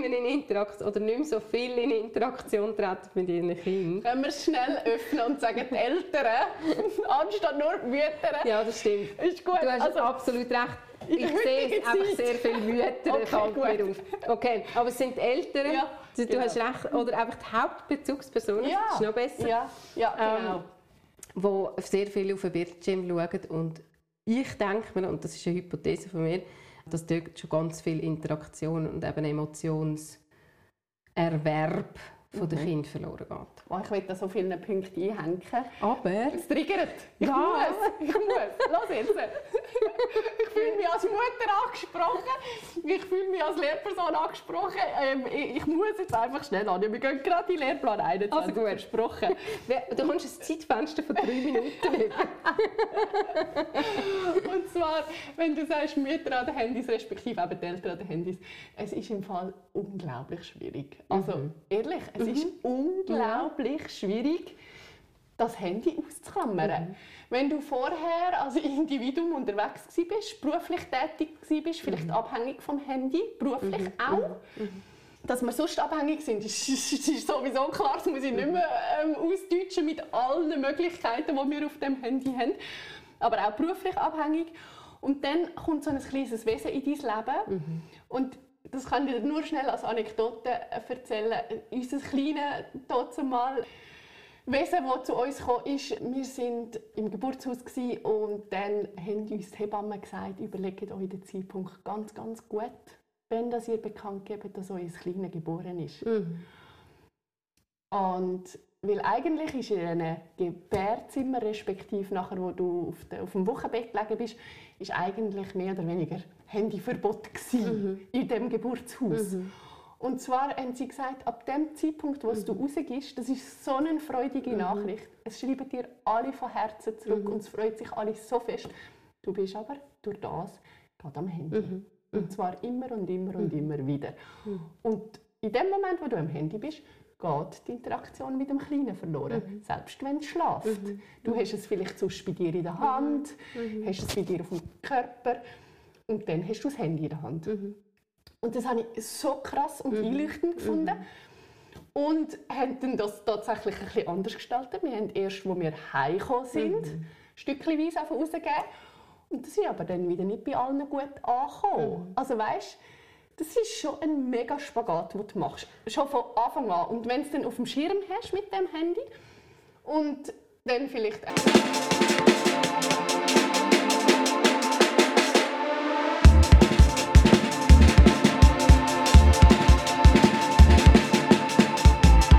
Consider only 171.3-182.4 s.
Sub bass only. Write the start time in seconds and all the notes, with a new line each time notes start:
171.91 D2
173.36 D2
174.80 D2
176.25 D2
177.69 D2
179.14 D2
180.59 D2
182.03 A1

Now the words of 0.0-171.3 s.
mehr in Interaktion oder nicht mehr so viel in Interaktion treten mit ihren Kindern. Können wir es schnell öffnen und sagen, die Eltern, anstatt nur die Mütter. Ja, das stimmt. Ist gut. Du hast also, absolut recht. Ich sehe einfach sehr viele Mütter, okay, gut. Okay, aber es sind die Eltern, ja, du, genau. hast recht, oder einfach die Hauptbezugspersonen, ja. das ist noch besser. Ja, ja genau. Ähm, wo sehr viel auf den Bildschirm schauen und ich denke mir, und das ist eine Hypothese von mir, dass dort schon ganz viel Interaktion und eben Emotionserwerb von mhm. den Kindern verloren geht. Oh, ich will da so viele Punkte einhängen. Aber... Es triggert. Ich ja. muss. Ich muss. Los jetzt. Ich fühle mich als Mutter angesprochen. Ich fühle mich als Lehrperson angesprochen. Ähm, ich, muss jetzt einfach schnell an. Wir gehen gerade in Lehrplan 21. Also gut. Versprochen. Du kommst ein Zeitfenster von drei Minuten Und zwar, wenn du sagst, Mütter an den Handys, respektive eben die Eltern an den Handys, es ist im Fall unglaublich schwierig. Also, mhm. ehrlich, es mhm. ist unglaublich ja. schwierig, das Handy auszuklammern. Mhm. Wenn du vorher als Individuum unterwegs bist, beruflich tätig bist, vielleicht mhm. abhängig vom Handy, beruflich mhm. auch, mhm. dass wir sonst abhängig sind, ist, ist, ist sowieso klar, das muss ich nicht mehr ähm, ausdeutschen mit allen Möglichkeiten, die wir auf dem Handy haben, aber auch beruflich abhängig. Und dann kommt so ein kleines Wesen in dein Leben mhm. und das kann ich nur schnell als Anekdote erzählen. Unser kleines mal Wesen, das zu uns kam, ist, wir sind im Geburtshaus und dann haben uns die Hebammen gesagt, überlegt euch den Zeitpunkt ganz, ganz gut, wenn das ihr bekannt gebt, dass euer Kleines geboren ist. Mhm. Und weil eigentlich ist in einem Gebärzimmer, respektive nachher, wo du auf, de, auf dem Wochenbett gelegen bist, ist eigentlich mehr oder weniger Handyverbot mhm. in dem Geburtshaus. Mhm. Und zwar haben sie gesagt, ab dem Zeitpunkt, wo mhm. du rausgehst, das ist so eine freudige mhm. Nachricht. Es schreiben dir alle von Herzen zurück mhm. und es freut sich alle so fest. Du bist aber durch das gerade am Handy. Mhm. Und zwar immer und immer und immer wieder. Und in dem Moment, wo du am Handy bist, geht die Interaktion mit dem Kleinen verloren, mhm. selbst wenn es schläft. Mhm. Du hast es vielleicht sonst bei dir in der Hand, mhm. hast es bei dir auf dem Körper und dann hast du das Handy in der Hand. Mhm. Und das habe ich so krass und mhm. einleuchtend gefunden. Mhm. Und haben dann das tatsächlich ein bisschen anders gestaltet. Wir haben erst, als wir heimgekommen sind, mhm. stückchenweise rausgegeben. Und das ist aber dann wieder nicht bei allen gut angekommen. Also weißt, das ist schon ein mega Spagat, den du machst. Schon von Anfang an. Und wenn du es dann auf dem Schirm hast mit dem Handy und dann vielleicht